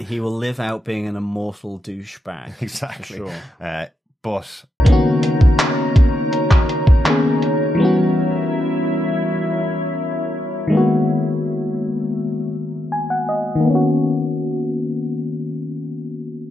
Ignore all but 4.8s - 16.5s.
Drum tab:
HH |x-x-x-x-x-x-x-x-|----------------|----------------|----------------|
CP |----x----x--x---|----------------|----------------|----------------|
BD |o--o--o--o-o----|----------------|----------------|----------------|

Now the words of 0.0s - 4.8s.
He will live out being an immortal douchebag. exactly. Sure. Uh, but